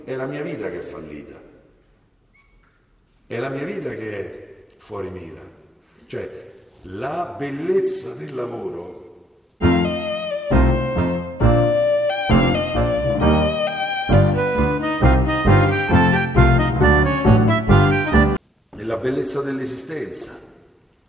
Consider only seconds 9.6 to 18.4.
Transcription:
9.60 9.80 F2 medium
9.60 9.80 D#3 medium
9.60 9.80 F3 medium
9.60 9.80 A3 medium
9.60 9.80 C4 medium
9.60 9.80 D#4 medium
9.60 9.80 F4 medium
9.60 9.81 F4 medium
9.60 9.86 F5 medium
9.84 10.32 D#5 medium
10.30 10.53 D5 medium
10.51 10.70 C2 medium
10.51 10.70 C3 medium
10.51 10.70 D#3 medium
10.51 10.70 A3 medium
10.51 10.70 C4 medium
10.51 10.70 D#4 medium
10.51 10.70 F4 medium
10.51 11.19 C5 medium
10.95 11.14 F2 medium
10.95 11.15 F2 medium
10.95 11.15 F3 medium
10.95 11.15 A3 medium
10.95 11.15 D#4 soft
10.95 11.15 F4 medium
11.40 11.59 A#1 medium
11.40 11.60 A#1 medium
11.40 11.60 A#2 medium
11.40 11.59 D3 medium
11.40 11.59 A#3 medium
11.40 11.60 A#3 medium
11.40 11.60 C4 medium
11.40 11.60 D4 medium
11.40 11.60 F4 medium
11.40 12.11 D5 medium
12.09 12.32 G5 medium
12.29 12.49 F1 medium
12.29 12.49 F2 medium
12.29 12.49 D3 medium
12.29 12.49 A#3 medium
12.29 12.49 C4 medium
12.29 12.49 D4 medium
12.29 12.49 F4 medium
12.29 12.56 F5 medium
12.55 12.78 D#5 medium
12.74 12.94 A#1 medium
12.74 12.94 A#2 medium
12.74 12.94 A#3 soft
12.74 12.94 C4 soft
12.74 12.94 D4 medium
12.74 13.21 D5 medium
12.97 13.18 C#2 soft
13.04 13.09 C2 medium
13.09 13.15 C#2 medium
13.15 13.20 D2 medium
13.19 13.39 D#2 medium
13.19 13.40 D#2 medium
13.19 13.40 D#3 medium
13.19 13.39 G3 medium
13.19 13.40 G3 medium
13.19 13.39 A#3 medium
13.19 13.40 A#3 medium
13.19 13.39 D#4 medium
13.19 13.40 G4 medium
13.19 13.69 D#5 medium
13.67 14.14 G5 loud
14.09 14.29 G1 medium
14.09 14.29 G2 medium
14.09 14.29 D3 medium
14.09 14.29 G3 medium
14.09 14.29 B3 medium
14.09 14.30 B3 medium
14.09 14.29 F4 medium
14.09 14.30 F4 medium
14.09 14.34 D5 medium
14.35 14.76 B3 medium
14.35 14.77 B4 medium
14.55 14.75 D2 medium
14.55 14.76 D2 medium
14.55 14.75 D3 medium
14.55 14.75 G3 medium
14.55 14.75 B3 soft
14.55 14.76 F4 medium
14.80 15.00 D#4 medium
14.80 15.01 D#5 medium
15.00 15.20 C2 medium
15.00 15.21 C2 medium
15.00 15.21 C3 medium
15.00 15.21 D#3 medium
15.00 15.20 G3 medium
15.00 15.20 C4 medium
15.00 15.21 C4 medium
15.00 15.20 D#4 medium
15.00 15.14 F4 medium
15.00 15.21 G4 medium
15.00 15.14 F5 medium
15.26 15.46 D#4 medium
15.26 15.47 D#5 medium
15.45 15.65 G1 medium
15.45 15.65 G2 medium
15.45 15.65 D#3 medium
15.45 15.65 G3 medium
15.45 15.65 C4 medium
15.45 15.66 C4 medium
15.45 15.65 D#4 medium
15.45 15.68 F4 medium
15.45 15.66 G4 medium
15.51 15.69 F5 medium
15.69 15.90 G4 medium
15.69 15.91 G5 medium
15.89 16.09 F2 medium
15.89 16.10 F2 medium
15.89 16.10 C3 medium
15.89 16.10 F3 medium
15.89 16.10 A3 medium
15.89 16.10 C4 medium
15.89 16.11 F4 medium
15.89 16.12 A4 medium
15.94 16.16 A5 loud
16.13 16.23 G4 medium
16.13 16.25 G5 loud
16.35 16.54 C2 medium
16.35 16.55 C2 medium
16.35 16.55 C3 medium
16.35 16.55 F3 medium
16.35 16.55 A3 medium
16.35 16.55 C4 medium
16.35 16.57 F4 medium
16.35 16.55 F4 medium
16.35 16.57 F5 loud
16.57 16.79 C2 medium
16.57 16.69 D#4 medium
16.57 16.68 D#5 medium
16.64 16.70 B1 soft
16.70 16.75 C2 medium
16.75 16.81 C#2 medium
16.75 16.99 A3 medium
16.80 16.99 D2 loud
16.80 16.99 D2 medium
16.80 16.99 D3 medium
16.80 16.99 F#3 medium
16.80 16.99 A3 medium
16.80 16.99 D4 medium
16.80 17.02 D4 medium
16.80 16.99 F#4 medium
16.80 17.03 D5 loud
17.04 17.24 C#4 medium
17.04 17.25 C#5 medium
17.24 17.44 A1 medium
17.24 17.43 A2 medium
17.24 17.44 D3 medium
17.24 17.44 F#3 medium
17.24 17.44 A3 medium
17.24 17.36 C#4 medium
17.24 17.44 D4 medium
17.24 17.44 F#4 medium
17.24 17.36 C#5 medium
17.47 17.57 E4 medium
17.47 17.59 E5 medium
17.68 17.87 G1 medium
17.68 17.88 G1 medium
17.68 17.88 G2 medium
17.68 17.88 D3 medium
17.68 17.88 G3 medium
17.68 17.88 B3 medium
17.68 17.88 D4 medium
17.68 17.90 F4 medium
17.68 17.88 G4 medium
17.68 17.90 F5 loud
17.90 18.05 G4 medium
17.90 18.09 G5 medium
18.06 18.11 D#4 medium
18.06 18.13 D#5 medium
18.12 18.32 D2 medium
18.12 18.33 D2 medium
18.12 18.33 D3 medium
18.12 18.32 G3 medium
18.12 18.32 B3 medium
18.12 18.33 B3 medium
18.12 18.22 D4 medium
18.12 18.32 D4 medium
18.12 18.33 G4 medium
18.12 18.23 D5 loud

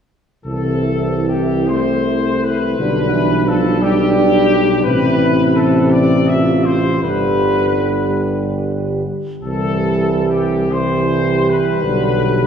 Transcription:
0.45 2.75 C2 soft
0.45 2.75 C3 soft
0.45 1.72 E3 soft
0.45 2.75 E4 soft
0.45 1.24 A4 medium
1.28 1.70 G4 soft
1.68 2.81 A3 soft
1.68 2.43 C5 medium
2.43 3.47 B4 medium
2.78 4.81 B1 soft
2.78 3.13 D3 soft
2.78 3.81 G3 soft
2.78 3.80 D4 soft
3.12 3.46 E3 soft
3.46 3.82 F3 soft
3.46 3.82 A4 medium
3.81 4.83 G3 soft
3.81 4.83 D4 soft
3.81 4.85 G4 medium
4.83 6.99 A1 soft
4.83 6.99 C3 medium
4.83 6.86 C4 medium
4.83 6.25 E4 medium
4.83 5.54 B4 medium
5.57 5.92 A4 medium
5.91 6.28 D5 medium
6.28 7.03 F4 soft
6.28 6.65 E5 medium
6.64 7.03 C5 medium
7.02 9.04 G1 soft
7.02 9.04 D3 soft
7.02 9.04 G3 soft
7.02 9.04 G4 soft
7.02 8.19 B4 medium
9.42 11.79 C2 soft
9.42 10.67 E3 soft
9.42 10.67 G3 soft
9.42 10.66 G4 soft
9.42 10.25 A4 medium
10.29 10.71 G4 soft
10.71 11.85 E3 soft
10.71 11.82 G3 soft
10.71 11.81 G4 soft
10.71 11.47 C5 medium
11.49 12.47 B4 medium
11.84 12.47 B1 soft
11.84 12.47 D3 soft
11.84 12.47 G3 soft
11.84 12.47 G4 soft

